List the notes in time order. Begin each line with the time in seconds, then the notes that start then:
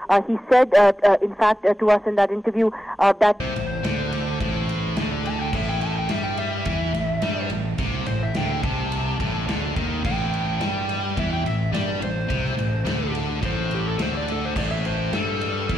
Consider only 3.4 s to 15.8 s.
Already playing: C2 C3 C5
3.55 A1 A2, ride
3.83 D2 D3, snare, ride
4.12 ride
4.40 A1 A2, kick, ride
4.69 ride
4.96 D2 D3, snare, ride
5.25 A5, ride
5.42 G5
5.53 A1 A2 E5, kick, crash
5.69 G5
5.81 A5, ride
5.98 G5
6.08 G2 G3 E5, snare, ride
6.23 G5
6.37 E5, ride
6.65 E2 E3, kick, ride
6.94 A1 A2, snare, ride
7.22 G2 G3, snare, ride
7.50 A1 A2, ride
7.78 C2 C3, kick, ride
8.06 A1 A2 C5, ride
8.23 E5
8.34 D2 D3 G5, snare, ride
8.63 C2 C3 A5, kick, ride
8.92 ride
9.19 A1 A2, kick, ride
9.47 D2 D3, snare, ride
9.76 D#2 D#3, kick, ride
10.04 A1 A2 G5, kick, crash
10.33 ride
10.60 G2 G3, snare, ride
10.89 ride
11.16 E2 E3 E5, kick, ride
11.33 G5
11.45 A1 A2 E5, ride
11.72 G2 G3 D5, snare, ride
12.00 A1 A2 C5, ride
12.29 C2 C3, kick, ride
12.45 snare
12.57 A1 A2, ride
12.85 D2 D3, snare, ride
13.15 ride
13.41 A1 A2, kick, ride
13.45 C5
13.71 G4, ride
13.87 A4
13.98 D2 D3, snare, ride
14.02 C5
14.17 D5
14.28 A4, ride
14.45 C5
14.55 A1 A2 D5, kick, crash
14.71 E5
14.85 C5, ride
15.12 G2 G3 A4, snare, ride
15.41 ride
15.69 E2 E3, kick, ride